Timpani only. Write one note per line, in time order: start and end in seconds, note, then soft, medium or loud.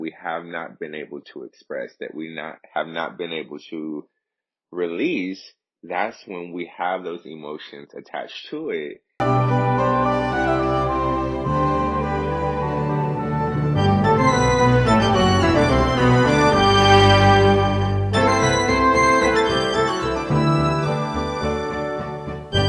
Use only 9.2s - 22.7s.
11.46 12.29 D3 medium
12.61 12.68 D3 soft
12.69 12.75 D3 soft
12.76 12.84 D3 soft
12.85 12.91 D3 soft
12.93 12.99 D3 soft
13.08 13.14 D3 medium
13.15 13.22 D3 medium
13.23 13.30 D3 medium
13.32 13.38 D3 medium
13.39 13.46 D3 medium
13.47 13.53 D3 medium
13.55 13.61 D3 medium
13.62 13.70 D3 medium
13.76 14.55 G2 medium
20.30 21.10 D3 loud
22.54 22.68 G2 loud